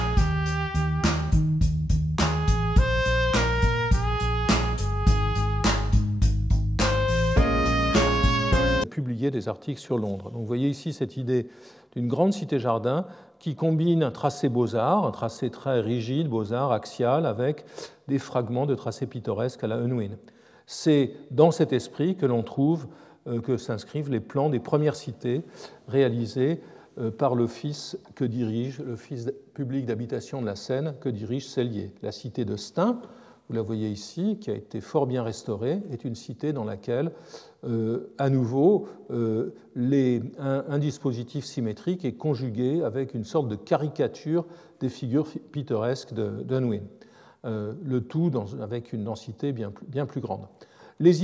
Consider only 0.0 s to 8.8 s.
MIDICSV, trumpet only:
0, 0, Header, 1, 2, 480
1, 0, Start_track
1, 0, Tempo, 575816
1, 383, Time_signature, 4, 2, 24, 8
1, 7367, End_track
2, 0, Start_track
2, 0, Title_t, "Trumpet"
2, 0, Program_c, 0, 56
2, 0, Note_on_c, 0, 68, 81
2, 147, Note_on_c, 0, 67, 79
2, 160, Note_off_c, 0, 68, 0
2, 1106, Note_off_c, 0, 67, 0
2, 1850, Note_on_c, 0, 68, 81
2, 2320, Note_on_c, 0, 72, 100
2, 2333, Note_off_c, 0, 68, 0
2, 2803, Note_on_c, 0, 70, 85
2, 2815, Note_off_c, 0, 72, 0
2, 3271, Note_off_c, 0, 70, 0
2, 3276, Note_on_c, 0, 68, 82
2, 3958, Note_off_c, 0, 68, 0
2, 4002, Note_on_c, 0, 68, 74
2, 4920, Note_off_c, 0, 68, 0
2, 5670, Note_on_c, 0, 72, 91
2, 6149, Note_on_c, 0, 75, 98
2, 6162, Note_off_c, 0, 72, 0
2, 6627, Note_on_c, 0, 73, 98
2, 6640, Note_off_c, 0, 75, 0
2, 7107, Note_on_c, 0, 72, 99
2, 7120, Note_off_c, 0, 73, 0
2, 7367, Note_off_c, 0, 72, 0
2, 7367, End_track
0, 0, End_of_file